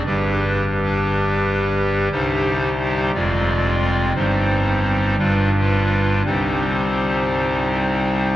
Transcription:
pipe organ
0.06 G1 G2 G3 D4 G4 B4
2.12 C2 C3 G3 D#4 G4 C5
3.14 F1 F2 G#3 C4 F4 D5
4.16 G1 G2 G3 C4 D#4 C5
5.19 G1 G2 G3 D4 F4 B4
6.26 C2 C3 G3 C4 D#4 C5

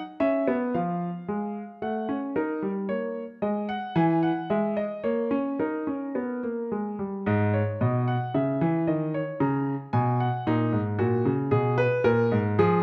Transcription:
grand piano
0.20 C#4 E5
0.48 B3
0.74 F3 F5
1.28 G#3
1.82 A3 F#5
2.09 C#4
2.36 D#4 A#4
2.62 G3
2.89 A#3 C#5
3.42 G#3 D#5
3.69 F#5
3.96 E3 G#5
4.23 F#5
4.50 G#3 E5
4.77 D#5
5.04 A#3 C#5
5.31 C#4
5.59 D#4 A#4
5.87 C#4
6.15 B3
6.43 A#3
6.72 G#3
6.99 G3
7.26 G#2 D#5
7.54 C#5
7.81 B2 D#5
8.08 F#5
8.34 C#3 E5
8.61 E3
8.87 D#3 D#5
9.14 C#5
9.40 C#3 A#5
9.93 B2 G#5
10.20 F#5
10.47 A#2 D#4
10.73 G#2
10.99 A#2 F#4
11.25 C#3
11.51 B2 G#4
11.78 B4
12.04 A#2 A#4
12.32 G#2
12.59 F3 G#4

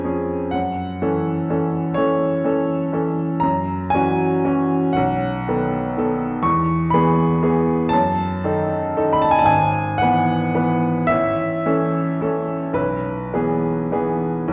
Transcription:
grand piano
Already playing: F2 F3 C#4 G#4 G#5
0.05 F3 C#4 G#4
0.51 F#2 F#5
1.02 E3 C#4 A4
1.50 E3 C#4 A4
1.94 E3 C#4 A4 C#5
2.45 E3 C#4 A4
2.93 E3 C#4 A4
3.40 F#2 A#5
3.90 E3 G#5
3.94 C#4 F#4
4.45 E3 C#4 F#4
4.93 B1 F#5
5.48 D#3 B3 A4
5.97 D#3 B3 A4
6.43 E2 C#6
6.90 E3 B3 G#4 B5
7.43 E3 B3 G#4
7.89 F#2 A5
8.44 D#3 D#4 A4
8.97 D#3 D#4 A4
9.13 B5
9.22 A5
9.31 G#5
9.39 A5
9.43 G#1 G#5
9.98 E3 B3 F#5
10.02 B4
10.55 E3 B3 B4
11.07 A1 E5
11.66 E3 C#4 A4
12.21 E3 C#4 A4
12.73 B1 B4
13.34 E3 B3 G#4
13.92 E3 B3 G#4
14.48 B1

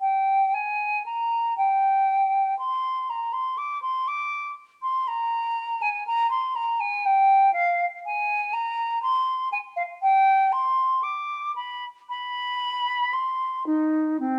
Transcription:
flute
0.00 G5
0.54 G#5
1.06 A#5
1.57 G5
2.58 C6
3.09 A#5
3.32 C6
3.57 D6
3.82 C6
4.07 D6
4.82 C6
5.07 A#5
5.81 G#5
6.07 A#5
6.30 C6
6.55 A#5
6.80 G#5
7.05 G5
7.53 F5
8.05 G#5
8.53 A#5
9.02 C6
9.52 G#5
9.76 F5
10.02 G5
10.52 C6
11.03 D6
11.55 B5
12.08 B5
13.13 C6
13.66 D#4
14.19 C4

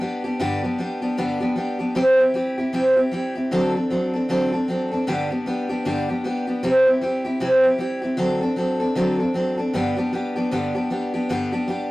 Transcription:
steel-string acoustic guitar
0.01 G3 B3 D4 G4
0.24 G3 B3 D4 G4
0.40 G2 D3 G3 B3 D4 G4
0.63 G3 B3 D4 G4
0.78 G3 B3 D4 G4
1.02 G3 B3 D4 G4
1.18 G2 D3 G3 B3 D4 G4
1.40 G3 B3 D4 G4
1.56 G3 B3 D4 G4
1.79 G3 B3 D4 G4
1.95 C3 G3 C4 E4 G4
2.18 C4 E4 G4
2.34 G3 C4 E4 G4
2.58 C4 E4 G4
2.73 C3 G3 C4 E4 G4
2.96 C4 E4 G4
3.12 G3 C4 E4 G4
3.35 C4 E4 G4
3.51 D3 F#3 C4 D4 A4
3.75 C4 D4 A4
3.90 F#3 C4 D4 A4
4.13 C4 D4 A4
4.29 D3 F#3 C4 D4 A4
4.52 C4 D4 A4
4.68 F#3 C4 D4 A4
4.92 C4 D4 A4
5.07 G2 D3 G3 B3 D4 G4
5.30 G3 B3 D4 G4
5.46 G3 B3 D4 G4
5.69 G3 B3 D4 G4
5.85 G2 D3 G3 B3 D4 G4
6.09 G3 B3 D4 G4
6.24 G3 B3 D4 G4
6.47 G3 B3 D4 G4
6.63 C3 G3 C4 E4 G4
6.86 C4 E4 G4
7.01 G3 C4 E4 G4
7.25 C4 E4 G4
7.40 C3 G3 C4 E4 G4
7.63 C4 E4 G4
7.78 G3 C4 E4 G4
8.02 C4 E4 G4
8.17 D3 F#3 C4 D4 A4
8.41 C4 D4 A4
8.56 F#3 C4 D4 A4
8.80 C4 D4 A4
8.95 D3 F#3 C4 D4 A4
9.19 C4 D4 A4
9.34 F#3 C4 D4 A4
9.58 C4 D4 A4
9.73 G2 D3 G3 B3 D4 G4
9.97 G3 B3 D4 G4
10.13 G3 B3 D4 G4
10.36 G3 B3 D4 G4
10.51 G2 D3 G3 B3 D4 G4
10.75 G3 B3 D4 G4
10.90 G3 B3 D4 G4
11.14 G3 B3 D4 G4
11.29 G2 D3 G3 B3 D4 G4
11.52 G3 B3 D4 G4
11.68 G3 B3 D4 G4

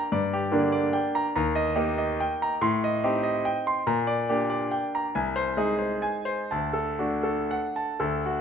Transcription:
grand piano
Already playing: A#5
0.12 G2 D5
0.33 G4
0.52 D3 A#3 D4
0.72 D5
0.93 G5
1.15 A#5
1.36 D#2 A#5
1.55 D#5
1.75 A#3 D#4 G4
1.98 D#5
2.20 G5
2.42 A#5
2.61 A2 C6
2.84 D#5
3.04 C4 D#4 G4
3.23 D#5
3.45 G5
3.67 C6
3.87 A#2 A#5
4.07 D5
4.29 A#3 D4 G4
4.50 D5
4.71 G5
4.95 A#5
5.15 C2 G#5
5.36 C5
5.57 G#3 D#4 G#4
5.79 C5
6.02 G#5
6.25 C5
6.51 D2 A5
6.73 A4
6.99 A3 D4 F#4
7.23 A4
7.51 F#5
7.76 A5
8.00 D2 A4
8.26 F#4

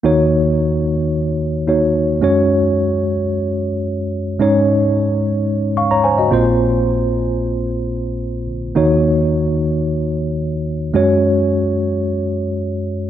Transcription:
tine electric piano
0.03 D#2 D#3 A#3 D#4 F#4 C#5
1.68 A#3 D#4 F#4 C#5
2.21 F#2 G#3 C#4 F#4 C#5
4.39 G#2 G#3 C#4 D#4 C#5
5.77 F5 C#6
5.91 C#5 A#5
6.04 C5 G#5
6.18 F#4 D#5
6.31 A#1 A#2 A#3 C4 F4 C5
8.75 D#2 D#3 A#3 D#4 F#4 C#5
10.94 F#2 G#3 C#4 F#4 C#5

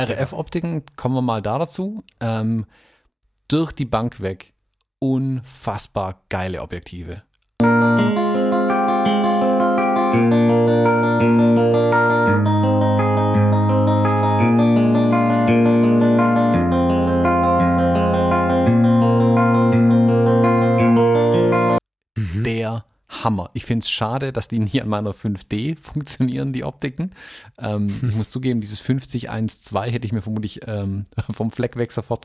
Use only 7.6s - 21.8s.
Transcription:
clean electric guitar
Already playing: A#2 A#3 D4
7.64 A#4
7.82 D4
7.99 G#3
8.16 F4
8.35 C4
8.52 F4
8.70 G4
8.88 F4
9.06 G#3
9.24 F4
9.42 C4
9.60 F4
9.78 G4
9.96 F4
10.13 A#2
10.31 D4
10.49 A#3
10.68 D4
10.85 A#4
11.03 D4
11.20 A#2
11.39 D4
11.57 A#3
11.74 D4
11.92 A#4
12.10 D4
12.27 G#2
12.46 D#4
12.63 C4
12.81 D#4
12.99 G#4
13.17 D#4
13.35 G#2
13.52 D#4
13.69 C4
13.87 D#4
14.05 G#4
14.23 D#4
14.40 A#2
14.59 D4
14.76 G#3
14.95 D4
15.13 F4
15.30 D4
15.48 A#2
15.66 D4
15.83 G#3
16.01 D4
16.19 F4
16.36 D4
16.54 F2
16.72 C4
16.90 G#3
17.07 C4
17.25 F4
17.43 C4
17.60 F2
17.78 C4
17.95 G#3
18.14 C4
18.31 F4
18.50 C4
18.67 A#2
18.84 C4
19.02 A#3
19.20 C4
19.37 F4
19.54 C4
19.73 A#2
19.91 C4
20.09 A#3
20.26 C4
20.44 F4
20.61 C4
20.80 A#2
20.96 A#3
21.15 D4
21.34 F3
21.52 F4
21.69 D4

